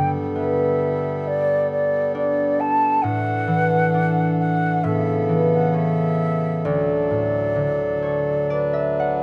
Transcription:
Already playing: harp G2 D3, harmonium G3 B3 A4
0.35 harp B3, flute E5
1.27 flute D5
1.71 flute D5
2.15 harp D4, flute D5
2.60 flute A5
3.02 harp A2, harmonium E3 D4, flute F#5
3.48 harp E3
3.94 harp D4
4.38 flute F#5
4.83 harp A2, harmonium C#3 B3 A4, flute E5
5.29 harp E3
5.53 flute F#5
5.74 harp C#4, flute E5
6.65 harp D2, harmonium F#3 D4, flute D5
7.11 harp A2
7.56 harp D3
8.03 harp C#5
8.50 harmonium B4, harp D5
8.73 harp E5
9.00 harp F#5

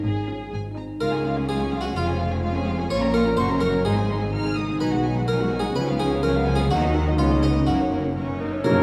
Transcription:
Already playing: harp C#4
0.03 double bass section G#1, cello section G#2, harp G#2, violin section G#4
0.28 viola section C#4 F4, harp F4 G#4, violin section G#5
0.52 double bass section G#1, cello section G#2, harp G#2, violin section G#5
0.76 viola section C4 D#4, harp D#4 G#4, violin section A#5
1.00 double bass section C#2, cello section C#2, harp C#3, viola section G#3, violin section F4 F5, harpsichord A#4
1.12 viola section C#4, violin section G#4 G#5
1.17 harp F4
1.24 viola section G#3, violin section F4 F5
1.33 harp G#3, viola section C#4, violin section G#4 G#5
1.48 harp F#3, viola section G#3, violin section F4 F5, harpsichord G#4
1.60 viola section C#4, violin section G#4 G#5
1.72 viola section G#3, violin section F4 F5
1.80 viola section C#4, harp F4, harpsichord F#4, violin section G#4 G#5
1.95 double bass section F1, cello section F2, harp F3, viola section G#3, violin section F4 F5, harpsichord F4
2.07 viola section C#4, violin section G#4 G#5
2.12 harp G#4
2.19 viola section G#3, violin section F4 F5
2.28 harp C#4, viola section C#4, violin section G#4
2.32 violin section G#5
2.42 viola section G#3, harp C4, violin section F4 F5
2.54 viola section C#4, violin section G#4 G#5
2.59 harp C#4
2.66 viola section G#3, violin section F4 F5
2.75 viola section C#4, harp G#4, violin section G#4 G#5
2.90 double bass section A#1, harp A#2, cello section A#2, viola section A#3, violin section F4 C#6, harpsichord C#5
3.01 viola section C#4, violin section A#4 A#5
3.06 harp C#4
3.13 viola section A#3, violin section F4 C#6, harpsichord A#4
3.22 viola section C#4, harp F4 A#4, violin section A#5
3.27 violin section A#4
3.37 double bass section F#1, harp F#2, cello section F#2, viola section A#3, violin section F#4 C#6, harpsichord C5
3.49 viola section C#4, violin section A#4 A#5
3.54 harp C#4
3.60 viola section A#3, violin section F#4 C#6, harpsichord A#4
3.69 viola section C#4, harp F#4 C#5, violin section A#4 A#5
3.85 double bass section G#1, cello section G#2, harp G#2, viola section G#3, violin section D#4 C6, harpsichord G#4
3.97 viola section C4, violin section G#4 G#5
4.01 harp D#4
4.08 viola section G#3, violin section D#4 C6
4.17 harp D#3, viola section C4, violin section G#4 G#5
4.32 harp C#3, viola section G#3, violin section D#4 F6
4.45 viola section C4, violin section G#4
4.49 harp D#3
4.56 viola section G#3, violin section D#4 D#6
4.65 harp D#4, violin section G#4
4.69 viola section C4
4.81 double bass section B1, cello section B2, harp B2, viola section F#3, violin section D#4 G#5, harpsichord B4
4.93 viola section G#3, violin section F#4 F#5
4.97 harp D#4
5.05 viola section F#3, violin section D#4 G#5
5.13 harp F#3, viola section G#3, violin section F#5
5.18 violin section F#4
5.28 harp F3, viola section F#3, violin section D#4 G#5, harpsichord A#4
5.40 viola section G#3, violin section F#4 F#5
5.45 harp F#3
5.52 viola section F#3, violin section D#4 G#5
5.60 harp D#4, harpsichord G#4
5.64 viola section G#3, violin section F#4 F#5
5.76 double bass section C#2, cello section C#3, harp C#3, viola section F3, violin section C#4 G#5, harpsichord B4
5.88 viola section G#3, violin section B3 F5
5.92 harp F4
6.00 viola section F3, violin section C#4 G#5, harpsichord G#4
6.08 harp G#3, violin section F5
6.12 viola section G#3, violin section B3
6.23 viola section F3, harp F#3, violin section C#4 G#5, harpsichord A#4
6.35 viola section G#3, violin section B3 F5
6.39 harp G#3
6.47 viola section F3, violin section C#4 G#5
6.55 violin section B3 F5, harp F4, harpsichord G#4
6.59 viola section G#3
6.71 double bass section D#2, harp D#3, viola section D#3, cello section D#3, violin section A#3 F#5, harpsichord F#4
6.83 viola section F#3, violin section D#4 D#5, harp D#4
6.94 viola section D#3, violin section A#3 F#5
7.02 harp D#4 F#4
7.06 viola section F#3, violin section D#4 D#5
7.18 double bass section C#2, harp C#3, cello section C#3, viola section G#3, violin section B3 C#5, harpsichord F4
7.30 viola section A#3, violin section C#4 D#5
7.35 harp B3
7.43 viola section G#3, violin section B3 C#5, harpsichord D#4
7.50 harp D#4 A#4
7.55 viola section A#3, violin section C#4 D#5
7.67 double bass section F#1, harp F#2, cello section F#2, violin section A#3 A#4, viola section C#4, harpsichord F#4
7.79 viola section A#3, violin section C#4 C#5
7.83 harp C#4
7.91 violin section A#3 A#4, viola section C#4
7.99 harp C#3, violin section C#4
8.05 viola section A#3, violin section C#5
8.15 harp B2, violin section A#3 A#4, viola section C#4
8.27 violin section C#4 C#5
8.32 harp C#3
8.40 violin section A#3 A#4, viola section D#4
8.46 harp F#2 C#4
8.51 harp A#3, violin section C#4 C#5
8.55 harp C#4
8.60 harp C#5
8.64 double bass section F#2, viola section C#3, cello section A#3, oboe A#4, flute section A#4, harpsichord A#4, clarinet C#5, tam-tam

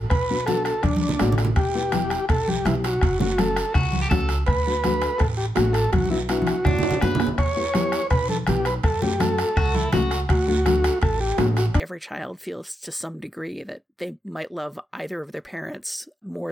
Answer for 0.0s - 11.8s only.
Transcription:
0.10 upright bass B1, transistor combo organ B4, bombo low, bombo rim, high timbale, long guiro
0.30 nylon-string guitar B3 D4 F#4
0.46 nylon-string guitar B3 D4 F#4, transistor combo organ A4, bombo rim, high conga, high timbale, short guiro
0.64 transistor combo organ A4, bombo rim, high timbale, short guiro
0.83 upright bass D2, transistor combo organ D4, bombo low, bombo rim, high conga, high timbale, long guiro
0.96 high conga
1.09 low conga
1.19 upright bass A1, nylon-string guitar A3 D4 F#4, bombo rim, high timbale, low timbale, short guiro
1.32 low conga
1.38 bombo rim, high timbale, short guiro
1.45 low conga
1.56 upright bass E1, transistor combo organ G4, bombo low, bombo rim, high timbale, long guiro
1.75 nylon-string guitar B3 E4 G4
1.92 nylon-string guitar B3 E4 G4, bombo rim, high conga, high timbale, short guiro
2.10 bombo rim, high timbale, short guiro
2.29 upright bass B1, transistor combo organ A4, bombo low, bombo rim, high timbale, long guiro
2.48 transistor combo organ G4, high conga
2.65 upright bass B1, nylon-string guitar B3 E4 G4, transistor combo organ E4, bombo rim, high conga, high timbale, short guiro
2.84 transistor combo organ F#4, bombo rim, high timbale, short guiro
3.01 upright bass F#1, bombo low, bombo rim, high timbale, long guiro
3.19 nylon-string guitar A3 C#4 F#4, transistor combo organ F#4, low conga
3.38 nylon-string guitar A3 C#4 F#4, transistor combo organ A4, bombo rim, high conga, high timbale, short guiro
3.56 bombo rim, high timbale, short guiro
3.74 upright bass C#2, clean electric guitar F#4, bombo low, bombo rim, high timbale, long guiro
3.92 high conga
4.02 clean electric guitar G4
4.10 upright bass C#2, nylon-string guitar A3 C#4 F#4, clean electric guitar A4, bombo low, bombo rim, high conga, low conga, high timbale, short guiro
4.29 bombo rim, high timbale, short guiro
4.46 upright bass D2, transistor combo organ B4, bombo low, bombo rim, high timbale, long guiro
4.66 nylon-string guitar A3 D4 F#4
4.84 nylon-string guitar A3 D4 F#4, bombo rim, high conga, high timbale, short guiro
5.02 bombo rim, high timbale, short guiro
5.18 upright bass A1, transistor combo organ A4, bombo low, bombo rim, high timbale, long guiro
5.37 transistor combo organ G4
5.55 upright bass A1, nylon-string guitar A3 D4 F#4, transistor combo organ F#4, bombo rim, high conga, high timbale, low timbale, short guiro
5.73 transistor combo organ A4, bombo rim, high timbale, short guiro
5.92 upright bass B1, transistor combo organ F#4, bombo low, bombo rim, high conga, high timbale, long guiro
6.05 high conga
6.11 nylon-string guitar B3 D4 F#4, transistor combo organ E4
6.29 nylon-string guitar B3 D4 E4, transistor combo organ F#4, bombo rim, high timbale, short guiro
6.42 high conga
6.47 bombo rim, high timbale, short guiro
6.65 upright bass F#2, clean electric guitar D4, bombo low, bombo rim, low conga, high timbale, long guiro
6.79 low conga
6.83 high timbale
6.91 low conga
7.01 upright bass F#2, nylon-string guitar B3 D4 F#4, clean electric guitar B4, bombo rim, low conga, low timbale, short guiro
7.15 low conga
7.20 bombo rim, low timbale, short guiro
7.27 low conga
7.38 upright bass E2, transistor combo organ C#5, bombo low, bombo rim, high timbale, long guiro
7.56 nylon-string guitar B3 E4 G4
7.74 nylon-string guitar B3 E4 G4, bombo rim, high conga, high timbale, short guiro
7.92 bombo rim, high timbale, short guiro
8.10 upright bass B1, transistor combo organ B4, bombo low, bombo rim, high timbale, long guiro
8.29 transistor combo organ A4, high conga
8.47 upright bass B1, nylon-string guitar B3 E4 G4, transistor combo organ G4, bombo rim, high conga, high timbale, short guiro
8.65 transistor combo organ B4, bombo rim, high timbale, short guiro
8.83 upright bass F#2, transistor combo organ A4, bombo low, bombo rim, high timbale, long guiro
9.02 nylon-string guitar A3 C#4 F#4, transistor combo organ G4, low conga
9.19 nylon-string guitar A3 C#4 F#4, transistor combo organ A4, bombo rim, high conga, high timbale, short guiro
9.38 bombo rim, high timbale, short guiro
9.56 upright bass C#2, clean electric guitar F#4, bombo low, bombo rim, high timbale, long guiro
9.74 clean electric guitar E4, high conga
9.92 upright bass C#2, nylon-string guitar A3 C#4 F#4, clean electric guitar F#4, bombo rim, high conga, low conga, high timbale, short guiro
10.11 bombo rim, high timbale, short guiro
10.29 upright bass D2, transistor combo organ F#4, bombo low, bombo rim, high timbale, long guiro
10.47 nylon-string guitar A3 D4 F#4
10.65 nylon-string guitar A3 D4 F#4, bombo rim, high conga, high timbale, short guiro
10.84 bombo rim, high timbale, short guiro
11.01 upright bass A1, transistor combo organ A4, bombo low, bombo rim, high timbale, long guiro
11.20 transistor combo organ G4
11.38 upright bass A1, nylon-string guitar A3 D4 F#4, transistor combo organ F#4, bombo rim, high conga, high timbale, low timbale, short guiro
11.57 transistor combo organ F#4, bombo rim, high timbale, short guiro
11.74 upright bass B1, transistor combo organ D4, bombo low, bombo rim, high timbale, long guiro

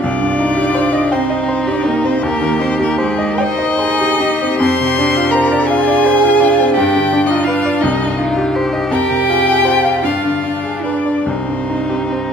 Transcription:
0.01 grand piano C2, cello D4, violin F4 D5
0.21 grand piano G2
0.39 grand piano D#4
0.57 grand piano G4
0.74 grand piano C5
0.93 grand piano D#5
1.12 cello C4, violin D#4 C5, grand piano G5
1.30 grand piano D#5
1.48 grand piano C5
1.67 cello D4, grand piano G4, violin D5
1.84 cello A#3, grand piano D#4, violin A#4
2.04 cello C4, grand piano C4, violin C5
2.23 grand piano D#2, cello A#3, violin G4 A#4
2.41 grand piano D#3
2.59 cello C4, grand piano D#4, violin C5
2.79 cello A#3, grand piano G4, violin A#4
2.98 cello G#3, violin G#4, grand piano C5
3.19 grand piano D#5
3.38 cello D#4, violin C5 D#5, grand piano G5
3.58 grand piano D#5
3.79 violin G#4, grand piano C5
4.00 grand piano G4
4.20 grand piano D#4, violin G4
4.42 grand piano C4
4.59 grand piano F2, cello C5, violin C6
4.80 grand piano C3
4.98 grand piano D4
5.17 grand piano F4
5.31 cello A#4, grand piano C5, violin A#5
5.52 grand piano D5
5.66 violin F4 G#5, cello G#4
5.70 grand piano F5
5.87 grand piano D5
6.04 violin G#4, grand piano C5
6.23 grand piano F4
6.40 grand piano D4, violin F4
6.59 grand piano C4
6.74 grand piano G2, violin D4 G5, cello G4
6.96 grand piano D3
7.13 grand piano D4
7.27 cello D#4, grand piano F4, violin D#5
7.44 cello F4, grand piano B4, violin F5
7.66 grand piano D5
7.81 grand piano C2, violin D#4 D#5, cello D#4
8.02 grand piano G2
8.18 grand piano D#4, violin F4
8.37 grand piano G4
8.55 violin G4, grand piano C5
8.73 grand piano D#5
8.90 grand piano F2, cello G4, violin A#4 G5
9.10 grand piano C3
9.29 grand piano F4, violin G#4
9.48 grand piano G#4
9.65 violin F4, grand piano C5
9.84 grand piano F5
10.03 grand piano G2, violin D4 F5, cello F4
10.23 grand piano D3
10.44 grand piano D4
10.63 grand piano G#4
10.83 cello D4, grand piano B4, violin D5
11.05 grand piano D5
11.26 grand piano C2, cello C4, violin D#4 C5
11.47 grand piano G2
11.70 grand piano D#4
11.89 grand piano G4
12.12 grand piano C5

